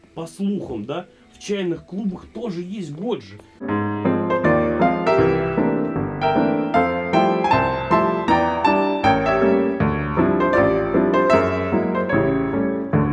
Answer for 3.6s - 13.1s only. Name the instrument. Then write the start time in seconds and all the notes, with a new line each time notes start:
grand piano
3.68 G#2
4.04 F3 G#3 C4
4.30 C5
4.44 D#2 D#3 F4 D5
4.80 F3 G#3 C4 F5
5.06 G4 A#4 E5
5.18 C2 E3
5.57 E3 A3 A#3 C4 D4
5.96 G1
6.22 A#4 E5 G5
6.35 E3 A3 A#3 C4 D4
6.74 F2 A4 C5 F5
7.13 F3 G3 A3 E4 C5 E5 G5
7.44 G#5
7.51 C2 C5 E5 A5
7.90 F3 G3 A3 E4 E5 A5 C6
8.28 E2 E3 D5 G5 A#5
8.65 G3 D4 E4 D5 A5
9.04 A1 A#4 C#5 G5
9.26 G4 C#5 E5
9.41 G3 A3 A#3 C#4
9.80 D2
10.17 F3 G3 C4 D4 E4
10.40 C5
10.53 F4 G4 D5
10.57 A1
10.94 F3 G3 C4 D4 E4
11.14 C5
11.30 F#2 G#4 A#4 E5
11.72 F#3 G#3 A#3 E4
11.95 C5
12.09 A1 C#3 G4 C#5
12.14 E4
12.53 G3 A3 C#4
12.93 D2 D3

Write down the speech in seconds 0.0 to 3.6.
по слухам, да, в чайных клубах тоже есть Годжи.